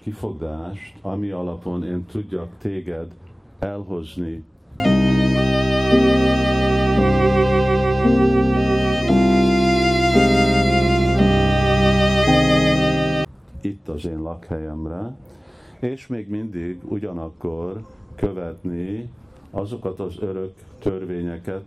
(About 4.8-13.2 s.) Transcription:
<<
  \new Staff \with { instrumentName = "Violin" } { \time 4/4 \key aes \major \tempo 4 = 57 ees''2 c''4 r8 ees''8 | f''2 ees''2 | }
  \new Staff \with { instrumentName = "Cello" } { \time 4/4 \key aes \major ees'8 g'2.~ g'8 | f'4 ees'8 f'8 g'4 aes'8 g'8 | }
  \new Staff \with { instrumentName = "Upright piano" } { \time 4/4 \key aes \major c,4 <bes c' g'>4 g,4 <bes c' g'>4 | c,4 <aes c' g'>4 g,4 <ees c' g''>4 | }
  \new Staff \with { instrumentName = "Double bass" } { \clef bass \time 4/4 \key aes \major c,1 | c,1 | }
>>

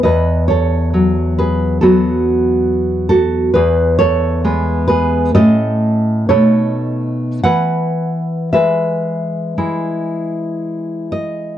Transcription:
\new Staff \with { instrumentName = "Nylon-string guitar" } { \time 4/4 \key e \major \tempo 4 = 65 << { <b' dis''>8 <a' cis''>4 <gis' b'>8 <fis' a'>4. <fis' a'>8 | <gis' b'>8 <a' cis''>4 <gis' b'>8 <a' dis''>4 <a' cis''>4 | <b' fis''>4 <b' e''>2 r8 dis''8 | } \\ { e,4 fis4 <fis b>2 | e,4 <gis b>4 <a, a cis'>4 <b, a dis'>4 | e4 gis4 <gis e'>2 | } >> }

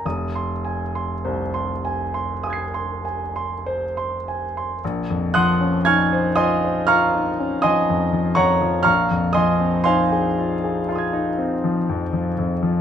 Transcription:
<<
  \new Staff \with { instrumentName = "Grand piano" } { \time 4/4 \key bes \minor \tempo 4 = 59 << { r2 <aes'' ees''' aes''' c''''>2 | r1 | r2 <f'' c''' ees''' aes'''>2 | } \\ { ees'''16 c'''16 aes''16 c'''16 c''16 c'''16 aes''16 c'''16 ees'''16 c'''16 aes''16 c'''16 c''16 c'''16 aes''16 c'''16 | r8 <ges'' c''' ees''' ges'''>8 <aes'' des''' f''' aes'''>8 <ees'' aes'' c''' ees'''>8 <f'' bes'' des''' f'''>8. <ees'' aes'' c''' ees'''>8. <des'' ges'' bes'' des'''>8 | <f'' bes'' des''' f'''>8 <ees'' aes'' c''' ees'''>8 <c'' f'' aes'' c'''>2~ <c'' f'' aes'' c'''>8 r8 | } >> }
  \new Staff \with { instrumentName = "Grand piano" } { \clef bass \time 4/4 \key bes \minor f,,4 c,2. | bes,,16 f,16 f16 des'16 ees'16 c''16 f'16 c''16 f'16 ees'16 des'16 f16 f,16 f16 f,16 f16 | bes,,16 f,16 f16 c'16 ees'16 aes'16 f'16 aes'16 f'16 ees'16 c'16 f16 f,16 f16 f,16 f16 | }
>>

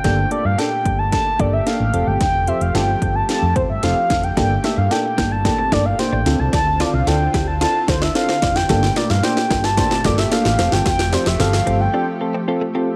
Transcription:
<<
  \new Staff \with { instrumentName = "Soft synth lead" } { \time 4/4 \key g \minor \tempo 4 = 111 g''8 d''16 f''16 g''8. a''16 a''8 d''16 e''16 f''8. g''16 | g''8 e''16 f''16 g''8. a''16 a''8 c''16 e''16 f''8. g''16 | g''8 e''16 f''16 g''8. a''16 a''8 d''16 f''16 g''8. a''16 | a''8 d''16 f''16 g''8. a''16 a''8 c''16 e''16 f''8. g''16 |
g''8 d''16 f''16 g''8. a''16 a''8 d''16 e''16 f''8. g''16 | g''8 c''16 e''16 f''8. g''16 g''8 r4. | }
  \new Staff \with { instrumentName = "Synth keys" } { \time 4/4 \key g \minor <bes d' g' a'>8 <bes d' g' a'>8 <bes d' g' a'>8 <bes d' g' a'>8 <bes d' g' a'>8 <bes d' g' a'>8 <bes d' g' a'>8 <c' f' g' a'>8~ | <c' f' g' a'>8 <c' f' g' c''>8 <c' f' g' a'>8 <c' f' g' a'>8 <c' f' g' a'>8 <c' f' g' a'>8 <c' f' g' a'>8 <c' f' g' a'>8 | <bes d' g' a'>8 <bes d' g' a'>8 <bes d' g' a'>8 <bes d' g' a'>8 <bes d' g' a'>8 <bes d' g' a'>8 <bes d' g' c''>8 <c' d' f' a'>8~ | <c' d' f' a'>8 <c' d' f' a'>8 <c' d' f' a'>8 <c' d' f' a'>8 <c' d' f' a'>8 <c' d' f' a'>8 <c' d' f' a'>8 <c' d' f' g'>8 |
<bes d' g' a'>8 <bes d' g' bes'>8 <bes d' g' c''>8 <bes d' g' a'>8 <bes d' g' c''>8 <bes d' g' a'>8 <bes d' g' a'>8 <c' f' g' a'>8~ | <c' f' g' a'>8 <c' f' g' c''>8 <c' f' g' a'>8 <c' f' g' a'>8 <c' f' g' a'>8 <c' f' g' a'>8 <c' f' g' a'>8 <c' f' g' a'>8 | }
  \new Staff \with { instrumentName = "Clean electric guitar" } { \time 4/4 \key g \minor r1 | r1 | g16 r16 a16 r8. bes16 r8 c'16 d'16 r8 d'16 c'16 r16 | d'16 r16 f'16 r8. g'16 r16 f'16 r8 d'16 r16 c'16 d'16 r16 |
g16 r16 a16 r8. bes16 r8 c'16 d'16 r8 d'16 c'16 r16 | f'16 r16 d'16 r8. c'16 r16 d'16 r8 c'16 r16 a16 c'16 r16 | }
  \new Staff \with { instrumentName = "Analog synth pad" } { \clef bass \time 4/4 \key g \minor << { <a g'>1~ | <a g'>1~ | <a g'>2.~ <a g'>8 <c' f'>8~ | <c' f'>1 |
<a g'>1~ | <a g'>1 | } \\ { bes,2.~ bes,8 f8~ | f1 | bes,2.~ bes,8 d8~ | d1 |
bes,2.~ bes,8 f8~ | f1 | } >> }
  \new Staff \with { instrumentName = "Fretless electric bass" } { \clef bass \time 4/4 \key g \minor g,,8 r16 g,16 r8 g,,8. r16 g,,8 r16 a,,16 f,,16 g,,16 | f,,8. f,,16 g,,8 g,,8 r16 f,16 f,,16 g,,16 f,,16 r16 f,,8 | g,,8 r16 g,16 r8 g,,8. r16 g,,8 r16 a,,16 d,16 c,16 | d,8. c,16 d,8 d,8. r16 d,8 r8 f,,8 |
g,,8 r16 g,16 r8 g,,8. r16 g,,8 r16 a,,16 f,,16 g,,16 | f,,8. f,,16 g,,8 g,,8 r2 | }
  \new DrumStaff \with { instrumentName = "Drums" } \drummode { \time 4/4 <hh bd sn>8 hh8 <hh sn>8 <hh bd>8 <hh bd sn>8 <hh bd>8 <hh sn>8 hh8 | <hh bd sn>8 hh16 hh16 <hh sn>8 <hh bd>8 <hh sn>8 <hh bd>8 <hh sn>8 <hh bd sn>16 hh16 | <hh bd sn>8 <hh sn>8 <hh sn>8 <hh bd sn>8 <hh bd sn>8 <hh bd sn>8 <hh sn>8 <hh sn>8 | <hh bd sn>8 <hh sn>8 <hh sn>8 <hh bd sn>8 <hh sn>8 <hh bd sn>16 sn16 <hh sn>16 sn16 <hh bd sn>16 sn16 |
<hh bd sn>16 sn16 <hh sn>16 sn16 <hh sn>16 sn16 <hh bd sn>16 sn16 <hh bd sn>16 sn16 <hh bd sn>16 sn16 <hh sn>16 sn16 <hh sn>16 sn16 | <hh bd sn>16 sn16 <hh sn>16 <hh sn>16 <hh sn>16 sn16 hh8 r4 r4 | }
>>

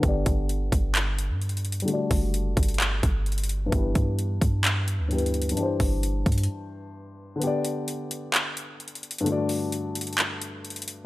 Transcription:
<<
  \new Staff \with { instrumentName = "Grand piano" } { \time 4/4 \key g \major \tempo 4 = 130 <d b g' d''>1 | <d g a fis' d''>1 | <g, e b g' b'>2. <g, e b g' b'>4 | <g, e d' g' c''>1 |
<d b g' d''>1 | <g, d a fis' d''>1 | }
  \new Staff \with { instrumentName = "808-style bass" } { \clef bass \time 4/4 \key g \major g,,8 g,,4 g,,4~ g,,16 g,4~ g,16 | r8 fis,,4 g,,4 g,,4. | g,,8 g,4 g,4~ g,16 d,4~ d,16 | r8 g,,4 g,8 r2 |
r1 | r1 | }
  \new DrumStaff \with { instrumentName = "Drums" } \drummode { \time 4/4 <hh bd>8 <hh bd>8 hh8 <hh bd>8 <hc hh>8 hh8 \tuplet 3/2 { hh16 hh16 hh16 hh16 hh16 hh16 } | hh8 <hho bd>8 hh8 <hh bd>32 hh32 hh32 hh32 <hc hh>8 <hh bd>8 hh32 hh32 hh32 hh32 hh8 | <hh bd>8 <hh bd>8 hh8 <hh bd>8 <hc hh>8 hh8 \tuplet 3/2 { hh16 hh16 hh16 hh16 hh16 hh16 } | hh8 <hho bd>8 hh8 <hh bd>32 hh32 hh32 hh32 r4 r4 |
hh8 hh8 hh8 hh8 <hc hh>8 hh8 \tuplet 3/2 { hh16 hh16 hh16 hh16 hh16 hh16 } | hh8 hho8 hh8 hh32 hh32 hh32 hh32 <hc hh>8 hh8 hh32 hh32 hh32 hh32 hh8 | }
>>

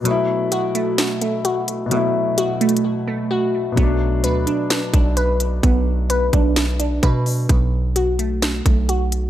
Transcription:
<<
  \new Staff \with { instrumentName = "Synth pluck" } { \time 4/4 \key b \minor \tempo 4 = 129 b,4 fis'8 a4 a8 fis'4 | b,4 fis'8 a4 a8 fis'4 | b4 b'8 d'4 d'8 b'4 | b4 b'8 d'4 d'8 b'4 |
b,4 fis'8 a4 a8 fis'4 | }
  \new Staff \with { instrumentName = "Grand piano" } { \clef bass \time 4/4 \key b \minor <b, fis a e'>1 | <b, fis a e'>1 | <b, fis a d'>1 | r1 |
r1 | }
  \new Staff \with { instrumentName = "808-style bass" } { \clef bass \time 4/4 \key b \minor r1 | r1 | b,,4 d,8 r4 b,,4. | b,,4. b,,4. b,4 |
b,,2~ b,,8 b,,4. | }
  \new DrumStaff \with { instrumentName = "Drums" } \drummode { \time 4/4 hh4 hh8 hh8 <hh sn>8 hh8 hh8 hh8 | hh4 \tuplet 3/2 { hh16 r16 r16 hh16 hh16 hh16 } r4 r4 | <hh bd>4 hh8 hh8 <hh sn>8 <hh bd>8 hh8 hh8 | <hh bd>4 hh8 <hh bd>8 <hh sn>8 hh8 <hh bd>8 hho8 |
<hh bd>4 hh8 hh8 <hh sn>8 <hh bd>8 hh8 hh8 | }
>>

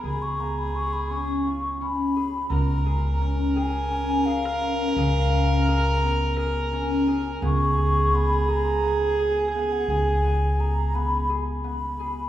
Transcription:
<<
  \new Staff \with { instrumentName = "Flute" } { \time 7/8 \key des \mixolydian \tempo 4 = 85 ces'''16 des'''16 bes''16 ces'''16 des'''16 ces'''16 des'''4 ces'''4 | bes''4 r8 aes''4 f''4 | f''4. r4 aes''4 | des'''4 ces'''8 bes''8. aes''4 ges''16 |
aes''4 bes''8 ces'''8 r8 ces'''4 | }
  \new Staff \with { instrumentName = "Viola" } { \time 7/8 \key des \mixolydian aes'2. r8 | bes'2.~ bes'8~ | bes'2.~ bes'8 | aes'2.~ aes'8~ |
aes'2. r8 | }
  \new Staff \with { instrumentName = "Harp" } { \time 7/8 \key des \mixolydian aes'8 ces'8 aes'8 des'8 f'8 des'8 aes'8 | ces'8 aes'8 des'8 aes'8 des'8 aes'8 des'8 | aes'8 des'8 aes'8 ces'8 aes'8 des'8 aes'8 | ces'8 aes'8 ces'8 aes'8 ces'8 aes'8 ces'8 |
aes'8 ces'8 aes'8 ces'8 aes'8 ces'8 aes'8 | }
  \new Staff \with { instrumentName = "Upright bass" } { \clef bass \time 7/8 \key des \mixolydian des,2.~ des,8 | des,2.~ des,8 | des,2.~ des,8 | des,2.~ des,8 |
des,2.~ des,8 | }
>>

